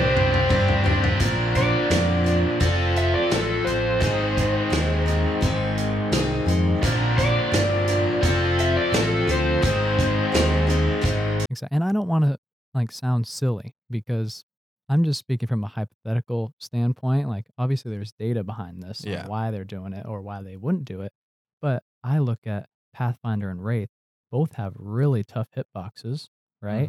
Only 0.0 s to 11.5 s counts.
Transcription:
Already playing: picked electric bass C2, steel-string acoustic guitar C3 G3 C4 D4 G4, overdriven electric guitar G4, electric slide guitar C5
0.00 overdriven electric guitar C4 D4
0.14 overdriven electric guitar G3 C4 D4 G4, mid tom
0.31 overdriven electric guitar C4 D4 G4, mid tom
0.49 picked electric bass G2, overdriven electric guitar C3, steel-string acoustic guitar G3 C4 D4 G4, kick, mid tom
0.68 floor tom
0.84 overdriven electric guitar G3, steel-string acoustic guitar C4 D4 G4, floor tom
1.02 overdriven electric guitar C4 D4 G4, floor tom
1.20 picked electric bass A#1, steel-string acoustic guitar A#2 D3 F3 C4 D4 A#4, overdriven electric guitar A#3, kick, closed hi-hat
1.55 electric slide guitar D5, kick, closed hi-hat
1.90 picked electric bass F2, steel-string acoustic guitar F3 C4 D4 A#4, snare, closed hi-hat
2.24 steel-string acoustic guitar F3 C4 D4 A#4, closed hi-hat
2.60 picked electric bass F1, steel-string acoustic guitar F3 C4 F4 A4, kick, closed hi-hat
2.96 electric slide guitar E5, closed hi-hat
3.14 electric slide guitar D5
3.30 picked electric bass A1, steel-string acoustic guitar F3 C4 F4 A4, electric slide guitar A4, snare, closed hi-hat
3.65 picked electric bass A1, electric slide guitar C5, closed hi-hat
4.00 picked electric bass G#1, steel-string acoustic guitar G#2 D#3 G#3 C4 D#4 G#4, kick, closed hi-hat
4.37 kick, closed hi-hat
4.70 picked electric bass D#2, steel-string acoustic guitar G#3 C4 D#4 G#4, snare, closed hi-hat
5.06 steel-string acoustic guitar G#3 C4 D#4 G#4, closed hi-hat
5.41 picked electric bass G#1, steel-string acoustic guitar G#2 D#3 G#3 C4 D#4 G#4, kick, closed hi-hat
5.78 closed hi-hat
6.12 picked electric bass C2, steel-string acoustic guitar G#3 C4 D#4 G#4, snare, closed hi-hat
6.46 picked electric bass F2, steel-string acoustic guitar G#3 C4 D#4 G#4, closed hi-hat
6.83 picked electric bass A#1, steel-string acoustic guitar A#2 D3 F3 C4 D4 A#4, overdriven electric guitar A#3, kick, closed hi-hat
7.18 electric slide guitar D5, kick, closed hi-hat
7.52 picked electric bass G1, steel-string acoustic guitar F3 C4 D4 A#4, snare, closed hi-hat
7.88 steel-string acoustic guitar F3 C4 D4 A#4, closed hi-hat
8.23 picked electric bass F1, steel-string acoustic guitar F3 C4 F4 A4, kick, closed hi-hat
8.59 electric slide guitar E5, closed hi-hat
8.77 electric slide guitar D5
8.92 picked electric bass A1, steel-string acoustic guitar F3 C4 F4 A4, snare, closed hi-hat
8.96 electric slide guitar A4
9.27 picked electric bass D2, steel-string acoustic guitar C4 F4 A4, electric slide guitar C5, closed hi-hat
9.62 picked electric bass G#1, steel-string acoustic guitar G#2 D#3 G#3 C4 D#4 G#4, kick, closed hi-hat
9.99 kick, closed hi-hat
10.32 picked electric bass D#2, steel-string acoustic guitar G#3 C4 D#4 G#4, snare, closed hi-hat
10.67 steel-string acoustic guitar G#3 C4 D#4 G#4, closed hi-hat
11.01 picked electric bass G#1, steel-string acoustic guitar G#2 D#3 G#3 C4 D#4 G#4, kick, closed hi-hat
11.39 closed hi-hat

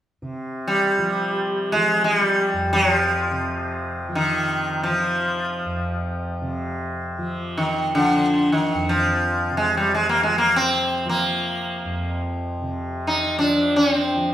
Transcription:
0.22 tanpura C3
0.68 sitar G3
0.98 tanpura F3
1.72 tanpura F3, sitar G#3
2.04 sitar G#3
2.19 sitar G3
2.53 tanpura F2
2.73 sitar F#3
2.93 sitar F3
3.31 tanpura C3
4.09 tanpura F3
4.15 sitar D#3
4.83 sitar F3
4.87 tanpura F3
5.65 tanpura F2
6.42 tanpura C3
7.18 tanpura F3
7.58 sitar D#3
7.95 sitar D3, tanpura F3
8.52 sitar D#3
8.74 tanpura F2
8.89 sitar F3
9.51 tanpura C3
9.57 sitar G#3
9.77 sitar G3
9.95 sitar G#3
10.09 sitar A#3
10.23 sitar G#3
10.29 tanpura F3
10.38 sitar A#3
10.56 sitar C4
11.06 tanpura F3, sitar A#3
11.85 tanpura F2
12.62 tanpura C3
13.07 sitar D#4
13.39 tanpura F3, sitar D4
13.76 sitar C#4
13.95 sitar C4
14.17 tanpura F3

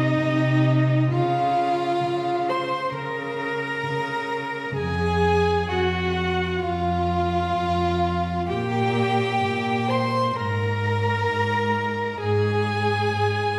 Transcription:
Already playing: violin D#4 D#5, viola D#4
0.19 cello C3
1.10 cello C#3, violin F4 F5, viola F4
2.05 cello C#3
2.49 viola C5, violin C5 C6
2.93 cello C#3, viola A#4, violin A#4 A#5
3.86 cello C#3
4.76 cello F2, viola G#4, violin G#4 G#5
5.69 cello F2, violin F#4 F#5, viola F#4
6.60 cello F2, violin F4 F5, viola F4
7.54 cello F2
8.49 cello A#2, violin G4 G5, viola G4
9.44 cello A#2
9.88 violin C5 C6, viola C5
10.34 cello G#2, violin A#4 A#5, viola A#4
11.28 cello G#2
12.19 cello G#2, viola G#4, violin G#4 G#5
13.13 cello G#2

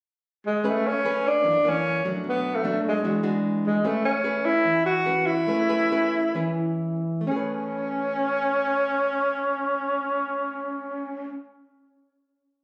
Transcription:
0.47 tenor saxophone G#3
0.64 nylon-string guitar A3 C#4 G#4 B4
0.69 tenor saxophone A3
0.87 tenor saxophone C#4
1.05 nylon-string guitar C#4 G#4 B4
1.27 tenor saxophone D4
1.44 nylon-string guitar F#2 E3 A#3 D4
1.64 nylon-string guitar E3 A#3, tenor saxophone C#4
2.05 nylon-string guitar F#3 A3 D4
2.24 nylon-string guitar B2
2.29 tenor saxophone B3
2.55 tenor saxophone A3
2.64 nylon-string guitar F#3 A3 D4
2.89 tenor saxophone G#3
3.04 nylon-string guitar E3 G#3 D4 F#4
3.23 nylon-string guitar G#3 D4 F#4
3.66 tenor saxophone G#3
3.84 nylon-string guitar A3 C#4 G#4 B4, tenor saxophone A3
4.05 tenor saxophone C#4
4.24 nylon-string guitar C#4 G#4 B4
4.45 tenor saxophone E4
4.64 nylon-string guitar E3
4.86 tenor saxophone F#4
5.06 nylon-string guitar C#4 G#4 B4
5.26 tenor saxophone E4
5.47 nylon-string guitar A3 C#4 G#4 B4
5.69 nylon-string guitar C#4 G#4 B4
5.92 nylon-string guitar C#4 G#4 B4
6.35 nylon-string guitar E3 C#4 G#4 B4
7.21 nylon-string guitar A3
7.27 tenor saxophone C#4, nylon-string guitar C#4
7.31 nylon-string guitar G#4
7.36 nylon-string guitar B4

